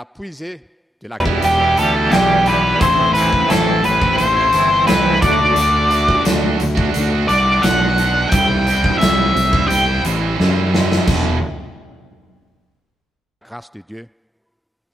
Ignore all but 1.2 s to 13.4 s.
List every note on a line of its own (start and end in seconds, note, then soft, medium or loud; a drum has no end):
1.20 1.38 E1 medium
1.20 1.57 G4 medium
1.26 1.60 E3 soft
1.26 1.63 G3 medium
1.26 1.61 B3 medium
1.26 1.59 E4 medium
1.26 kick medium
1.42 1.73 E1 medium
1.42 1.76 G4 medium
1.42 closed hi-hat medium
1.58 1.74 E3 medium
1.58 1.77 B3 medium
1.58 1.78 E4 medium
1.58 1.77 G4 medium
1.64 1.77 G3 soft
1.77 2.08 D2 medium
1.77 2.11 E3 medium
1.77 1.95 G3 medium
1.77 1.93 B3 medium
1.77 1.92 E4 medium
1.77 1.91 G4 medium
1.77 2.12 A4 medium
1.77 closed hi-hat medium
1.92 2.10 E3 medium
1.92 2.12 G3 medium
1.92 2.12 B3 medium
1.92 2.14 E4 medium
1.92 2.11 G4 medium
2.10 2.72 B1 medium
2.10 2.78 E2 loud
2.10 2.78 B2 medium
2.10 2.44 E3 medium
2.10 2.30 G3 medium
2.10 2.29 B3 medium
2.10 2.45 G4 medium
2.10 2.48 G4 medium
2.10 snare loud
2.10 closed hi-hat medium
2.15 2.28 E4 medium
2.29 2.45 G3 medium
2.29 2.46 B3 medium
2.29 2.47 E4 medium
2.45 2.78 E3 medium
2.45 2.78 G3 medium
2.45 2.79 B3 medium
2.45 2.79 E4 medium
2.45 2.60 G4 medium
2.45 2.81 B4 medium
2.45 closed hi-hat medium
2.61 2.79 G3 medium
2.61 2.78 E4 medium
2.61 2.78 G4 medium
2.81 3.41 A1 medium
2.81 3.47 A2 medium
2.81 3.12 E3 medium
2.81 3.14 A3 loud
2.81 3.14 C4 loud
2.81 3.15 E4 loud
2.81 3.13 C5 medium
2.81 kick loud
2.81 closed hi-hat medium
3.13 3.48 E3 medium
3.13 3.49 A3 medium
3.13 3.49 C4 medium
3.13 3.50 E4 medium
3.13 3.50 B4 medium
3.13 closed hi-hat medium
3.31 3.48 C4 medium
3.31 3.50 E4 medium
3.31 kick medium
3.48 3.81 A1 medium
3.48 4.01 A2 medium
3.48 3.82 E3 medium
3.48 3.68 A3 medium
3.48 3.66 C4 loud
3.48 3.64 E4 loud
3.48 3.82 A4 medium
3.48 snare loud
3.48 closed hi-hat medium
3.66 3.83 A3 medium
3.66 3.83 C4 medium
3.66 3.83 E4 medium
3.83 4.15 A1 medium
3.83 4.17 B4 medium
3.83 muted distorted electric guitar stroke soft
3.83 closed hi-hat medium
4.01 4.38 A3 medium
4.01 4.36 C4 medium
4.01 4.35 E4 medium
4.01 kick medium
4.18 4.49 A1 loud
4.18 4.83 C5 medium
4.18 closed hi-hat medium
4.36 4.53 A3 soft
4.36 4.53 C4 medium
4.36 4.53 E4 medium
4.52 4.83 G1 medium
4.52 4.86 E3 medium
4.52 4.72 A3 medium
4.52 4.70 C4 medium
4.52 4.68 E4 medium
4.52 closed hi-hat medium
4.70 4.88 A3 medium
4.70 4.87 C4 medium
4.70 4.88 E4 medium
4.87 5.18 C2 medium
4.87 5.20 A2 medium
4.87 5.20 E3 medium
4.87 5.06 A3 medium
4.87 5.04 C4 medium
4.87 5.02 E4 medium
4.87 5.19 B4 medium
4.87 snare loud
4.87 closed hi-hat medium
5.03 5.22 A3 medium
5.03 5.20 C4 medium
5.03 5.19 E4 medium
5.21 5.52 D2 medium
5.21 5.54 D3 loud
5.21 5.54 F#3 medium
5.21 5.56 A3 medium
5.21 5.56 D4 loud
5.21 5.57 F#4 loud
5.21 6.21 D5 medium
5.21 kick loud
5.21 closed hi-hat medium
5.38 5.56 A3 medium
5.38 5.55 D4 medium
5.38 5.54 F#4 medium
5.55 6.17 D2 loud
5.55 5.88 D3 medium
5.55 5.90 A3 medium
5.55 5.89 D4 loud
5.55 5.91 F#4 loud
5.55 closed hi-hat loud
5.89 6.23 D3 medium
5.89 6.25 A3 medium
5.89 6.25 D4 medium
5.89 6.26 F#4 medium
5.89 closed hi-hat medium
6.08 kick medium
6.24 6.56 D2 medium
6.24 6.59 D3 medium
6.24 6.44 A3 loud
6.24 6.43 D4 loud
6.24 6.41 F#4 loud
6.24 snare loud
6.24 closed hi-hat loud
6.42 6.61 A3 medium
6.42 6.59 D4 medium
6.42 6.60 F#4 medium
6.60 6.90 D2 medium
6.60 muted distorted electric guitar stroke soft
6.60 closed hi-hat medium
6.75 7.12 A3 medium
6.75 7.11 D4 medium
6.75 7.09 F#4 medium
6.75 kick medium
6.94 7.25 D2 medium
6.94 closed hi-hat medium
7.11 7.27 A3 soft
7.11 7.28 D4 medium
7.11 7.29 F#4 medium
7.27 7.59 C2 medium
7.27 7.61 D3 medium
7.27 7.46 A3 medium
7.27 7.44 D4 medium
7.27 7.43 F#4 medium
7.27 7.64 D5 medium
7.27 closed hi-hat medium
7.45 7.62 A3 medium
7.45 7.63 D4 medium
7.45 7.63 F#4 medium
7.62 8.24 B1 medium
7.62 7.96 D3 medium
7.62 7.80 A3 medium
7.62 7.79 D4 loud
7.62 7.77 F#4 medium
7.62 8.29 F#5 loud
7.62 snare loud
7.62 closed hi-hat medium
7.79 7.97 A3 medium
7.79 7.98 D4 medium
7.79 7.99 F#4 medium
7.97 8.30 D3 medium
7.97 8.30 A3 medium
7.97 8.31 D4 medium
7.97 8.31 F#4 medium
7.97 closed hi-hat medium
8.30 8.92 C2 medium
8.30 8.98 C3 medium
8.30 8.64 E3 loud
8.30 8.65 G3 loud
8.30 8.66 C4 loud
8.30 8.67 E4 loud
8.30 8.96 G5 loud
8.30 kick loud
8.30 closed hi-hat medium
8.65 8.99 E3 medium
8.65 9.00 G3 medium
8.65 9.00 C4 medium
8.65 9.01 E4 medium
8.65 closed hi-hat medium
8.84 kick medium
8.98 9.31 C2 medium
8.98 9.52 C3 medium
8.98 9.33 E3 medium
8.98 9.19 G3 loud
8.98 9.18 C4 medium
8.98 9.17 E4 medium
8.98 9.67 E5 medium
8.98 closed hi-hat medium
9.03 snare loud
9.18 9.34 G3 medium
9.18 9.34 C4 medium
9.18 9.35 E4 medium
9.35 9.66 C2 loud
9.35 muted distorted electric guitar stroke soft
9.35 closed hi-hat medium
9.52 9.88 G3 medium
9.52 9.86 C4 medium
9.52 9.85 E4 medium
9.52 kick medium
9.68 10.00 C2 medium
9.68 10.01 G5 medium
9.68 closed hi-hat medium
9.87 10.03 G3 medium
9.87 10.04 C4 medium
9.87 10.04 E4 medium
10.03 10.35 A1 medium
10.03 10.37 E3 medium
10.03 10.21 G3 medium
10.03 10.20 C4 medium
10.03 10.19 E4 medium
10.03 closed hi-hat medium
10.20 10.38 G3 medium
10.20 10.38 C4 medium
10.20 10.39 E4 medium
10.37 10.99 F#2 loud
10.37 10.90 C3 medium
10.37 10.70 E3 medium
10.37 10.55 G3 medium
10.37 10.54 C4 medium
10.37 10.53 E4 loud
10.37 snare medium
10.54 10.71 G3 medium
10.54 10.71 C4 medium
10.54 10.73 E4 medium
10.71 11.04 E3 medium
10.71 11.05 G3 medium
10.71 11.05 C4 medium
10.71 11.06 E4 medium
10.71 snare medium
10.92 snare medium
11.06 11.40 E1 medium
11.06 11.34 E2 loud
11.06 11.35 B2 medium
11.06 11.35 E3 loud
11.06 kick loud
11.06 crash medium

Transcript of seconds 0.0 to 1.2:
puisé de la